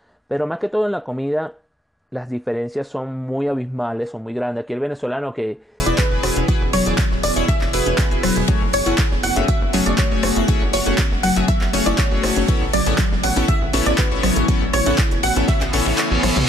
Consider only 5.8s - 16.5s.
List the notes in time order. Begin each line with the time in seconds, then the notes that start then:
Already playing: B2 E3 B3 E4 G#4 B4
5.86 E1 E4 D5, closed hi-hat
5.98 G#4 B4, kick, snare, clap, closed hi-hat, ride
6.11 E1 E4 G#4 B4
6.23 E1 F#4, cross-stick, open hi-hat, ride
6.36 E1 C#4, closed hi-hat
6.48 E4 F#4 G#4 B4, kick, closed hi-hat, ride
6.61 E1
6.73 E1 F#3 C#5, snare, open hi-hat, ride
6.86 E1 E4 G#4 D5, closed hi-hat
6.98 F#3, kick, snare, clap, closed hi-hat, ride
7.11 D1, snare
7.23 E1 C#5 D5, open hi-hat, ride
7.36 E1 E4 G#4 C#5, closed hi-hat
7.48 G#4 E5, kick, closed hi-hat, ride
7.61 E1, snare, clap
7.73 E1 E4 F#4 G#4 B4, open hi-hat, ride
7.86 E1 C#4, closed hi-hat
7.98 F#4, kick, snare, clap, closed hi-hat, ride
8.11 E1 E4 G#4 B4, closed hi-hat
8.23 E1 F#3, cross-stick, open hi-hat
8.36 E1 G#4, closed hi-hat
8.48 C#3 F#3 A3 C#4 F#4 G#4 C#5, kick, closed hi-hat, ride
8.61 F#1
8.73 F#1 C#5, open hi-hat, ride
8.86 F#1 A3 C#4 E4 F#4 G#4 F#5, closed hi-hat, ride
8.98 G#4, kick, snare, clap, closed hi-hat, ride
9.11 E1, snare
9.23 F#1 F#4 F#5, open hi-hat, ride
9.36 F#1 A3 C#4 F#4 G#4 E5, closed hi-hat
9.48 F#4 E5, kick, closed hi-hat, ride
9.61 F#1
9.73 F#1 F#3 A3 C#4 F#4 G#4 C#5, open hi-hat, ride
9.86 F#1 G#4 D5, closed hi-hat
9.98 F#3 C#5, kick, snare, clap, closed hi-hat, ride
10.11 F#1 A3 C#4 F#4 G#4 C#5
10.23 F#1 C#5, cross-stick, open hi-hat, ride
10.36 F#1 E4, closed hi-hat
10.48 A3 C#4 F#4 G#4 C#5, kick, closed hi-hat, ride
10.61 F#1
10.73 F#1 F#4 C#5, snare, open hi-hat, ride
10.86 F#1 A3 C#4 F#4 G#4 F#5, closed hi-hat
10.98 F#4, kick, snare, clap, closed hi-hat, ride
11.11 E1, snare
11.23 F#1 F#3 F#5, open hi-hat, ride
11.36 F#1 A3 C#4 F#4 G#4 E5, closed hi-hat
11.48 F#3 E5, kick, closed hi-hat, ride
11.61 F#1, snare, clap
11.73 F#1 A3 C#4 F#4 G#4 C#5, open hi-hat, ride
11.86 F#1 E4 D5, closed hi-hat
11.98 G#4 C#5, kick, snare, clap, closed hi-hat, ride
12.11 F#1 A3 C#4 F#4 G#4 C#5
12.23 F#1 F#4, cross-stick, open hi-hat
12.36 F#1 C#4, closed hi-hat
12.48 E3 A3 B3 C#4 E4 F#4 A4 C#5, kick, closed hi-hat, ride
12.61 A1
12.73 A1 F#3 D5, open hi-hat, ride
12.86 A1 B3 C#4 E4 G#4 A4 F#5, closed hi-hat, ride
12.98 F#3, kick, snare, clap, closed hi-hat, ride
13.11 E1, snare
13.23 A1 C#5 F#5, open hi-hat, ride
13.36 A1 B3 C#4 E4 A4 E5, closed hi-hat
13.48 G#4 E5, kick, closed hi-hat, ride
13.61 A1
13.73 A1 B3 C#4 E4 F#4 A4 C#5, snare, open hi-hat, ride
13.86 A1 C#4 D5, snare, closed hi-hat
13.98 F#4 B4, kick, clap, closed hi-hat, ride
14.11 A1 B3 C#4 E4 A4 C#5
14.23 A1 F#3, cross-stick, open hi-hat, ride
14.36 A1 G#4, closed hi-hat
14.48 F#3 B3 C#4 E4 A4 C#5, kick, closed hi-hat, ride
14.61 A1
14.73 A1 C#5, cross-stick, snare, open hi-hat, ride
14.86 A1 B3 C#4 E4 A4 F#5, closed hi-hat
14.98 G#4, kick, snare, clap, closed hi-hat, ride
15.11 E1, snare, closed hi-hat
15.23 A1 F#4 F#5, open hi-hat, ride
15.36 A1 B3 C#4 E4 A4 E5, closed hi-hat
15.48 F#4 E5, kick, snare, closed hi-hat, ride, reverse cymbal
15.61 A1, snare, clap, closed hi-hat, ride
15.73 A1 B3 C#4 E4 A4 C#5 F#5, snare, open hi-hat, ride
15.86 A1 E4, snare, open hi-hat, ride
15.98 C#5, snare, clap, closed hi-hat, ride
16.11 A1 B3 C#4 E4 A4 C#5
16.23 A1 A4, cross-stick, open hi-hat, high tom
16.36 B1 F#4, closed hi-hat, mid tom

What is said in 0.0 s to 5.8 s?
Pero más que todo en la comida, las diferencias son muy abismales, son muy grandes. Aquí el venezolano que,